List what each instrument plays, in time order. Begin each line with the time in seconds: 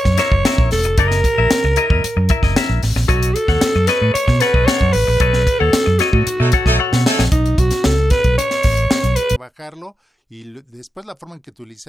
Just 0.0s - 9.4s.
Already playing: alto saxophone C#5
0.05 fingered electric bass F#2, kick, snare
0.18 clean electric guitar E4 A#4 E5, alto saxophone C#5, snare, closed hi-hat
0.32 fingered electric bass F#1, muted clean electric guitar stroke, kick
0.45 clean electric guitar E4 A#4 E5, snare, closed hi-hat
0.58 fingered electric bass A#1, kick
0.71 fingered electric bass E1, alto saxophone A4, muted clean electric guitar stroke, snare, open hi-hat
0.84 fingered electric bass F1, muted clean electric guitar stroke, closed hi-hat
0.98 fingered electric bass F#1, clean electric guitar E4 A#4 D#5, alto saxophone A#4, kick, closed hi-hat
1.11 snare, closed hi-hat
1.24 muted clean electric guitar stroke, kick, closed hi-hat
1.38 fingered electric bass A#1, clean electric guitar E4 A#4 E5
1.51 muted fingered electric bass stroke, snare, closed hi-hat
1.64 fingered electric bass C#2, muted clean electric guitar stroke
1.76 clean electric guitar E4 A#4 D#5, closed hi-hat
1.90 fingered electric bass E2, clean electric guitar E4 A#4 D#5, kick
2.04 muted clean electric guitar stroke, muted fingered electric bass stroke, closed hi-hat
2.17 fingered electric bass F#2, muted clean electric guitar stroke
2.29 clean electric guitar E4 A#4 E5, kick, closed hi-hat
2.43 fingered electric bass F#1, clean electric guitar E4 A#4 D#5, kick, snare
2.56 clean electric guitar E4 A#4 E5, snare, closed hi-hat
2.69 fingered electric bass A#1
2.83 fingered electric bass A1, muted clean electric guitar stroke, snare, open hi-hat
2.96 fingered electric bass A#1, muted clean electric guitar stroke, snare
3.08 fingered electric bass B1, alto saxophone F#4, clean electric guitar A4 C#5 D#5, kick, closed hi-hat
3.23 closed hi-hat
3.35 alto saxophone A4, muted clean electric guitar stroke, closed hi-hat
3.48 fingered electric bass D#2, clean electric guitar A4 C#5 F#5, kick, snare
3.61 muted fingered electric bass stroke, muted clean electric guitar stroke, snare, closed hi-hat
3.75 fingered electric bass F#2, muted clean electric guitar stroke
3.87 clean electric guitar A4 C#5 D#5, alto saxophone B4, snare, closed hi-hat
4.01 fingered electric bass A2, clean electric guitar A4 C#5 D#5
4.14 alto saxophone C#5, muted clean electric guitar stroke, muted fingered electric bass stroke, closed hi-hat
4.28 fingered electric bass B2, muted clean electric guitar stroke, kick, snare
4.40 clean electric guitar A4 C#5 F#5, alto saxophone B4, snare, closed hi-hat
4.54 fingered electric bass B1, clean electric guitar A4 C#5 D#5, kick
4.66 clean electric guitar A4 C#5 F#5, alto saxophone C#5, snare, closed hi-hat
4.81 fingered electric bass F#2, kick
4.93 fingered electric bass A1, alto saxophone B4, muted clean electric guitar stroke, open hi-hat
5.07 fingered electric bass A#1, muted clean electric guitar stroke
5.20 fingered electric bass B1, clean electric guitar A4 C#5 D#5, kick, closed hi-hat
5.33 snare
5.47 muted clean electric guitar stroke, kick, closed hi-hat
5.59 fingered electric bass D#2, alto saxophone A4, clean electric guitar A4 C#5 F#5
5.73 muted clean electric guitar stroke, muted fingered electric bass stroke, snare, closed hi-hat
5.86 fingered electric bass F#2, muted clean electric guitar stroke
5.99 alto saxophone F#4, clean electric guitar A4 C#5 D#5, snare, closed hi-hat
6.13 fingered electric bass A2, alto saxophone F#4, clean electric guitar A4 C#5 D#5, kick
6.27 muted fingered electric bass stroke, muted clean electric guitar stroke, closed hi-hat
6.40 fingered electric bass B2, horn section F#3 A3 D#4 A4, muted clean electric guitar stroke
6.52 clean electric guitar A4 C#5 F#5, kick, closed hi-hat
6.66 fingered electric bass B1, horn section F#3 A3 D#4 A4, clean electric guitar A4 C#5 D#5, kick, snare
6.79 clean electric guitar A4 C#5 F#5
6.93 fingered electric bass B2, snare
7.06 horn section F#3 A3 D#4 A4, muted clean electric guitar stroke, snare
7.19 fingered electric bass A#1, muted clean electric guitar stroke, snare
7.32 fingered electric bass B1, alto saxophone D#4, kick, closed hi-hat
7.46 closed hi-hat
7.58 fingered electric bass B1, alto saxophone F#4, kick, closed hi-hat
7.71 snare, closed hi-hat
7.84 fingered electric bass C#2, alto saxophone A4, snare
8.10 alto saxophone B4, kick, snare, closed hi-hat
8.24 fingered electric bass B1, kick, closed hi-hat
8.38 alto saxophone C#5, closed hi-hat
8.51 snare, closed hi-hat
8.63 fingered electric bass A1, kick, snare, open hi-hat
8.77 closed hi-hat
8.91 muted fingered electric bass stroke, snare
9.04 fingered electric bass B1, closed hi-hat
9.16 alto saxophone B4, closed hi-hat
9.30 fingered electric bass A#1, closed hi-hat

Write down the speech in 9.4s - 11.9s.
bajarlo, y después la forma en que